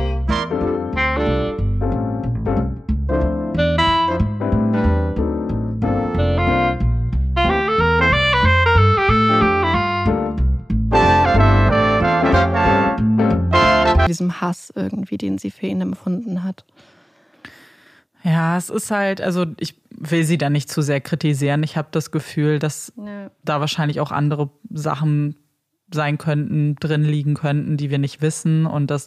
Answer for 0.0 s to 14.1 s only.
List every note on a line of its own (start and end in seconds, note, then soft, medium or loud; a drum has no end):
0.00 0.27 C2 medium
0.00 0.18 A#3 medium
0.00 0.18 G4 medium
0.00 0.18 C5 medium
0.28 0.60 E2 medium
0.28 0.43 E4 medium
0.28 0.43 A#4 medium
0.28 0.43 D5 medium
0.28 0.43 C6 medium
0.50 0.92 G3 medium
0.50 0.92 C4 medium
0.50 0.92 D4 medium
0.50 0.92 F4 medium
0.50 0.92 A4 medium
0.61 0.92 F2 medium
0.61 0.76 G3 medium
0.61 0.75 D4 medium
0.61 0.75 F4 medium
0.61 0.76 A4 medium
0.93 1.25 D2 medium
0.97 1.18 C4 medium
1.15 1.57 G3 medium
1.15 1.57 D4 medium
1.15 1.49 D4 medium
1.15 1.58 F4 medium
1.15 1.57 A4 loud
1.26 1.46 C2 medium
1.47 muted upright bass stroke soft
1.58 1.91 G1 medium
1.81 2.22 G3 soft
1.81 2.23 C4 medium
1.81 2.23 C#4 medium
1.81 2.23 F4 medium
1.81 2.23 A4 medium
1.92 2.23 A1 medium
2.23 2.35 A#1 medium
2.35 2.45 A1 medium
2.45 2.56 G1 medium
2.45 2.56 G3 medium
2.45 2.56 C4 medium
2.45 2.56 C#4 medium
2.45 2.57 F4 medium
2.45 2.57 A4 medium
2.57 2.76 C2 medium
2.76 muted upright bass stroke soft
2.89 3.21 C#2 medium
3.09 3.52 F3 medium
3.09 3.52 F3 soft
3.09 3.53 C4 soft
3.09 3.52 D4 medium
3.09 3.53 D4 soft
3.09 3.52 E4 medium
3.09 3.53 E4 soft
3.09 3.53 A4 soft
3.09 3.52 C5 loud
3.21 3.53 D2 medium
3.54 3.86 E2 medium
3.54 3.76 D4 medium
3.78 4.07 E4 loud
3.87 4.19 F2 medium
4.08 4.16 F3 medium
4.08 4.16 D4 medium
4.08 4.16 E4 medium
4.08 4.16 C5 loud
4.19 4.51 G#2 medium
4.40 4.82 G3 medium
4.40 4.83 C4 medium
4.40 4.83 D4 medium
4.40 4.83 E4 medium
4.40 4.83 B4 medium
4.52 4.83 A2 medium
4.72 5.15 G3 loud
4.72 5.16 C4 medium
4.72 5.15 D4 loud
4.72 5.15 B4 loud
4.84 5.16 E2 medium
5.16 5.49 D2 medium
5.16 5.67 F#3 soft
5.16 5.67 C4 soft
5.16 5.67 D4 soft
5.16 5.67 D#4 soft
5.16 5.67 A4 medium
5.49 5.81 A1 medium
5.82 6.02 G1 medium
5.82 6.74 F3 medium
5.82 6.73 A#3 medium
5.82 6.02 A#3 medium
5.82 6.74 C4 medium
5.82 6.02 C4 soft
5.82 6.02 D4 medium
5.82 6.02 F4 soft
5.82 6.74 A4 loud
5.82 6.02 A4 medium
6.03 muted upright bass stroke soft
6.14 6.46 F1 medium
6.14 6.40 D4 medium
6.38 6.70 F4 medium
6.47 6.79 C2 medium
6.47 6.67 A#3 medium
6.47 6.67 C4 medium
6.47 6.67 D4 medium
6.47 6.67 F4 medium
6.47 6.67 C5 medium
6.80 7.12 A#1 medium
7.13 7.44 C2 medium
7.36 7.51 F4 medium
7.44 7.77 D2 medium
7.44 7.59 E3 medium
7.44 7.59 A#3 medium
7.44 7.59 C4 medium
7.44 7.59 G4 medium
7.49 7.69 G4 medium
7.68 7.82 A4 loud
7.78 8.09 E2 medium
7.78 8.00 A#4 loud
7.98 8.07 E3 medium
7.98 8.07 A#3 medium
7.98 8.06 C4 medium
7.98 8.07 A4 loud
7.98 8.14 C5 loud
8.10 8.42 C2 medium
8.10 8.35 D5 loud
8.33 8.47 B4 loud
8.43 8.75 F2 medium
8.43 8.65 C5 loud
8.66 8.79 A#4 loud
8.75 8.95 G2 medium
8.75 8.99 A4 loud
8.97 9.11 G4 loud
8.97 muted upright bass stroke soft
9.08 9.40 A2 medium
9.08 9.43 A4 loud
9.28 9.71 F3 loud
9.28 9.70 A3 medium
9.28 9.70 D4 medium
9.28 9.71 G4 loud
9.41 9.73 F2 medium
9.41 9.65 G4 medium
9.63 9.76 E4 medium
9.74 10.05 G2 medium
9.74 10.07 F4 medium
10.06 10.37 D2 medium
10.06 10.25 G3 medium
10.06 10.25 A#3 medium
10.06 10.25 D4 medium
10.06 10.25 F4 medium
10.06 10.25 A4 medium
10.38 10.58 C2 medium
10.59 muted upright bass stroke soft
10.70 11.02 A1 medium
10.91 11.22 C3 medium
10.91 11.22 D3 medium
10.91 11.33 F3 loud
10.91 11.02 G3 medium
10.91 11.33 A3 medium
10.91 11.22 A3 medium
10.91 11.02 C4 medium
10.91 11.33 D4 medium
10.91 11.03 D4 medium
10.91 11.03 F4 medium
10.91 11.34 G4 loud
10.91 11.23 G4 medium
10.91 11.03 A4 medium
10.91 11.23 C5 loud
10.91 11.23 D5 medium
10.91 11.23 A5 loud
11.03 11.33 F1 loud
11.23 11.34 C4 medium
11.23 11.36 D4 medium
11.23 11.36 F4 medium
11.23 11.35 A4 medium
11.23 11.35 C5 medium
11.23 11.36 F5 loud
11.34 11.67 G1 loud
11.34 11.54 G3 medium
11.34 11.65 A3 medium
11.34 11.54 C4 medium
11.34 11.66 C4 medium
11.34 11.54 D4 medium
11.34 11.67 D4 medium
11.34 11.66 E4 medium
11.34 11.55 F4 medium
11.34 11.55 A4 medium
11.34 11.67 A4 medium
11.34 11.67 C5 medium
11.34 11.67 E5 loud
11.66 11.99 A1 medium
11.66 12.00 D3 medium
11.66 12.00 A3 medium
11.66 12.02 C4 medium
11.66 11.97 D4 medium
11.66 12.01 G4 medium
11.66 11.99 A4 medium
11.66 12.02 D5 loud
11.98 12.32 E2 medium
11.98 12.19 C4 medium
11.98 12.19 D4 medium
11.98 12.20 D4 medium
11.98 12.19 F4 medium
11.98 12.20 A4 medium
11.98 12.20 C5 medium
11.98 12.20 F5 loud
12.20 12.63 F3 loud
12.20 12.32 G3 medium
12.20 12.63 A3 loud
12.20 12.32 C4 medium
12.20 12.33 C4 medium
12.20 12.32 C#4 medium
12.20 12.63 C#4 loud
12.20 12.31 E4 medium
12.20 12.32 F4 medium
12.20 12.33 F4 medium
12.20 12.63 G4 loud
12.20 12.33 A4 medium
12.20 12.32 A4 medium
12.20 12.33 E5 medium
12.32 12.64 F2 loud
12.32 12.42 G3 medium
12.32 12.42 C#4 medium
12.32 12.42 F4 medium
12.32 12.42 G4 medium
12.32 12.43 C5 medium
12.32 12.43 F5 loud
12.52 12.95 C#3 medium
12.52 12.94 F3 medium
12.52 12.95 A3 medium
12.52 12.95 G4 medium
12.52 12.95 C#5 medium
12.52 12.95 F5 medium
12.52 12.95 A5 loud
12.65 12.85 G2 loud
12.65 12.85 G3 medium
12.65 12.85 C4 medium
12.65 12.85 C#4 medium
12.65 12.85 F4 medium
12.65 12.85 A4 medium
12.86 muted upright bass stroke soft
12.98 13.30 A2 medium
13.18 13.29 G3 medium
13.18 13.29 C4 medium
13.18 13.29 C#4 medium
13.18 13.30 F4 medium
13.18 13.30 A4 medium
13.30 13.62 F2 loud
13.51 13.82 F3 loud
13.51 13.94 F3 loud
13.51 13.82 A3 loud
13.51 13.82 C4 loud
13.51 13.94 D4 loud
13.51 13.94 F4 loud
13.51 13.82 A4 loud
13.51 13.94 C5 loud
13.51 13.82 E5 loud
13.51 13.82 F5 loud
13.51 13.82 C6 loud
13.62 13.94 D2 loud
13.84 13.89 C3 medium
13.84 13.89 F3 medium
13.84 13.89 A3 medium
13.84 13.90 F4 medium
13.84 13.90 C5 medium
13.84 13.90 E5 medium
13.84 13.90 A5 loud
13.95 14.07 E2 loud
13.95 14.07 A3 medium
13.95 14.07 C4 medium
13.95 14.07 F4 medium
13.95 14.07 G4 medium
13.95 14.07 C5 medium
13.95 14.07 E5 medium
13.95 14.07 G5 medium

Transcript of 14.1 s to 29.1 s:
diesem Hass irgendwie, den sie für ihn empfunden hat. Ja, es ist halt, also ich will sie da nicht zu sehr kritisieren. Ich habe das Gefühl, dass ja. da wahrscheinlich auch andere Sachen sein könnten, drin liegen könnten, die wir nicht wissen und dass